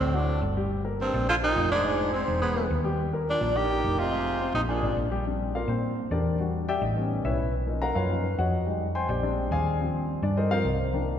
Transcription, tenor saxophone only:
0.00 0.17 C4 medium
0.15 0.43 D4 medium
1.01 1.27 C4 medium
1.29 1.35 F4 medium
1.44 1.69 D#4 loud
1.72 2.11 D4 medium
2.13 2.39 C4 medium
2.41 2.68 B3 medium
3.30 3.58 D4 medium
3.57 4.00 G4 loud
3.99 4.54 F4 medium
4.55 4.61 D#4 medium
4.69 5.09 D4 medium

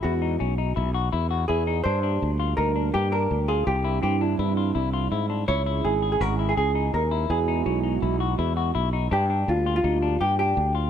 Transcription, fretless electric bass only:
0.04 0.36 E2 loud
0.41 0.72 B1 medium
0.77 1.09 B1 medium
1.13 1.45 E2 medium
1.49 1.81 E2 medium
1.86 2.17 G2 loud
2.22 2.54 D2 medium
2.58 2.90 D2 medium
2.95 3.26 G2 medium
3.31 3.63 D2 medium
3.67 3.99 C2 loud
4.03 4.35 G2 medium
4.39 4.71 G2 medium
4.75 5.07 C2 medium
5.12 5.44 G#2 medium
5.48 5.80 C#2 loud
5.85 6.17 G#1 medium
6.21 6.53 G#1 medium
6.57 6.89 C#2 medium
6.94 7.26 D#2 medium
7.30 7.62 E2 loud
7.66 7.98 B1 medium
8.03 8.35 B1 medium
8.39 8.71 E2 medium
8.75 9.07 B1 medium
9.11 9.44 G2 loud
9.48 9.80 D2 medium
9.84 10.16 D2 loud
10.21 10.53 G2 medium
10.57 10.89 D2 medium

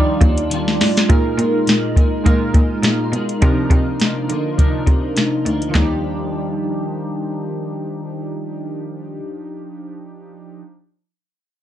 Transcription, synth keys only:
0.00 1.11 G3 medium
0.00 1.09 D#4 medium
0.00 1.10 F4 medium
0.00 1.11 D5 medium
1.08 2.15 G#3 medium
1.08 2.15 D#4 medium
1.08 2.16 F4 medium
1.08 2.16 A#4 medium
2.24 3.31 G#3 medium
2.24 3.31 D#4 medium
2.24 3.32 F4 medium
2.24 3.32 A#4 medium
3.41 4.48 F3 medium
3.41 4.48 D4 medium
3.41 4.49 D#4 medium
3.41 4.49 A#4 medium
4.57 5.64 F3 medium
4.57 5.65 D4 medium
4.57 5.65 D#4 medium
4.57 5.65 A#4 medium
5.71 8.92 F3 medium
5.71 8.96 D4 medium
5.77 8.99 D#4 medium
5.77 9.02 G4 medium

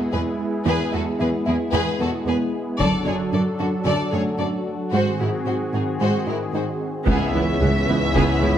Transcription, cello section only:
0.13 0.21 E2 soft
0.67 0.75 E2 medium
0.94 1.02 E2 soft
1.21 1.29 E2 medium
1.47 1.55 E2 soft
1.74 1.82 E2 medium
2.01 2.09 E2 soft
2.27 2.35 E2 soft
2.80 2.88 F#2 medium
3.07 3.15 F#2 soft
3.34 3.42 F#2 soft
3.60 3.68 F#2 soft
3.87 3.95 F#2 medium
4.13 4.21 F#2 soft
4.40 4.48 F#2 soft
4.93 5.01 G#2 soft
5.21 5.29 G#2 soft
5.47 5.55 G#2 soft
5.74 5.82 G#2 soft
6.01 6.09 G#2 soft
6.27 6.35 G#2 soft
6.54 6.62 G#2 soft
7.08 7.16 C#2 medium
7.34 7.42 C#2 soft
7.62 7.70 C#2 soft
7.88 7.96 C#2 soft
8.16 8.24 C#2 medium
8.42 8.50 C#2 soft

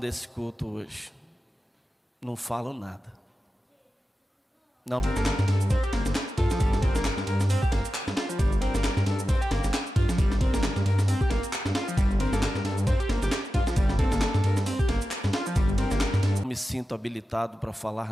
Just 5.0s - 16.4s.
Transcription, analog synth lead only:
5.04 5.15 C4 loud
5.16 5.21 A#3 loud
5.70 5.82 C4 loud
5.83 5.92 G4 loud
5.93 6.03 A#3 medium
6.37 6.48 F4 medium
6.51 6.59 F3 medium
6.60 6.72 G3 medium
6.82 6.94 C4 loud
6.95 7.00 A#3 loud
7.50 7.61 C4 loud
7.62 7.71 G4 loud
7.72 7.82 A#3 medium
8.16 8.27 F4 medium
8.29 8.38 F3 medium
8.39 8.51 G3 medium
8.61 8.73 C4 loud
8.74 8.79 A#3 loud
9.29 9.40 C4 loud
9.41 9.50 G4 loud
9.51 9.61 A#3 medium
9.96 10.06 F4 medium
10.09 10.17 F3 medium
10.18 10.31 G3 medium
10.41 10.52 C4 loud
10.54 10.58 A#3 loud
11.08 11.20 C4 loud
11.21 11.30 G4 loud
11.30 11.40 A#3 medium
11.75 11.85 F4 medium
11.88 11.97 F3 medium
11.97 12.10 G3 medium
12.20 12.31 C4 loud
12.33 12.37 A#3 loud
12.87 12.99 C4 loud
13.00 13.08 G4 loud
13.09 13.20 A#3 medium
13.54 13.64 F4 medium
13.67 13.76 F3 medium
13.77 13.89 G3 medium
13.99 14.11 C4 loud
14.12 14.16 A#3 loud
14.66 14.78 C4 loud
14.79 14.88 G4 loud
14.89 14.99 A#3 medium
15.34 15.44 F4 medium
15.47 15.55 F3 medium
15.56 15.68 G3 medium
15.78 15.90 C4 loud
15.91 15.96 A#3 loud

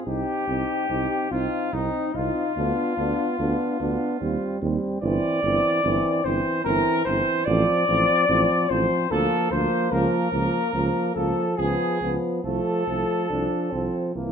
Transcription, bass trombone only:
0.06 0.22 C2 soft
0.48 0.64 C2 soft
0.90 1.06 C2 soft
1.31 1.47 C2 soft
1.73 1.89 C2 soft
2.14 2.30 C2 soft
2.56 2.72 D2 medium
2.97 3.13 D2 soft
3.39 3.55 D2 medium
3.80 3.96 D2 medium
4.21 4.37 D#2 soft
4.62 4.78 D#2 medium
5.02 5.18 G1 medium
5.43 5.59 G1 medium
5.84 6.00 G1 medium
6.24 6.40 G1 medium
6.64 6.80 G1 medium
7.06 7.22 G1 medium
7.47 7.63 A1 medium
7.88 8.04 A1 medium
8.28 8.44 A1 medium
8.70 8.86 A1 medium
9.11 9.27 D2 medium
9.51 9.67 D2 medium
9.91 10.07 C#2 medium
10.32 10.48 C#2 medium
10.73 10.89 C#2 medium
11.16 11.32 C#2 medium
11.58 11.74 C#2 medium
12.01 12.17 C#2 soft
12.44 12.60 C2 medium
12.87 13.03 C2 soft
13.30 13.46 C2 soft
13.72 13.88 C2 soft
14.15 14.31 C2 soft

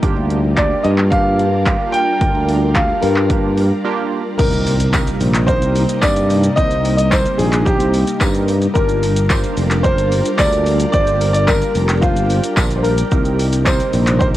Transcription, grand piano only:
0.56 0.85 D5 medium
0.83 0.90 D#5 medium
1.10 1.95 F5 loud
1.92 2.77 G5 loud
2.74 3.03 F5 loud
3.01 4.07 A#4 medium
4.38 5.43 A#4 loud
5.47 5.98 C5 loud
6.01 6.58 D5 loud
6.56 6.95 D#5 loud
6.97 7.10 D#5 loud
7.10 7.39 C5 loud
7.38 7.64 G#4 medium
7.65 8.17 G4 medium
8.74 9.87 A#4 loud
9.83 10.40 C5 loud
10.38 10.89 D5 loud
10.92 11.32 D5 loud
11.33 11.48 D5 loud
11.47 11.98 A#4 loud
12.01 12.53 F4 medium
12.76 12.84 C5 medium
12.83 13.68 A#4 medium
13.65 14.18 C5 medium
14.19 14.25 C5 loud

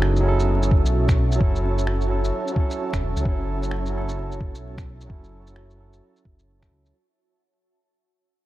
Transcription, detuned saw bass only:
0.00 0.84 F#1 loud
0.85 1.39 B1 medium
2.93 3.14 E1 medium
3.16 3.24 C#2 medium
3.25 4.53 F#1 loud
4.54 5.08 B1 loud
5.10 6.01 F#1 medium
6.25 6.70 F#1 medium
6.71 6.93 C#2 medium

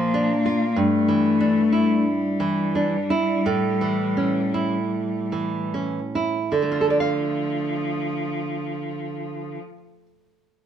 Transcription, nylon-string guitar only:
0.00 0.73 A#2 soft
0.00 0.32 F3 soft
0.00 0.19 F4 soft
0.14 0.64 D4 soft
0.46 0.77 F4 soft
0.76 3.40 G2 soft
1.08 1.60 E3 soft
1.40 1.93 D4 soft
1.72 2.81 E4 soft
2.40 2.95 E3 soft
2.75 3.31 D4 soft
3.10 3.45 E4 soft
3.46 6.48 A2 soft
3.81 4.39 E3 soft
4.17 4.76 C#4 soft
4.54 5.82 E4 soft
5.32 5.98 E3 soft
5.74 6.37 C#4 soft
6.15 6.53 E4 soft
6.52 9.57 D3 soft
6.62 9.68 A3 soft
6.71 9.77 F4 soft
6.81 6.90 A4 soft
6.90 7.00 D5 soft
7.00 10.06 F5 soft

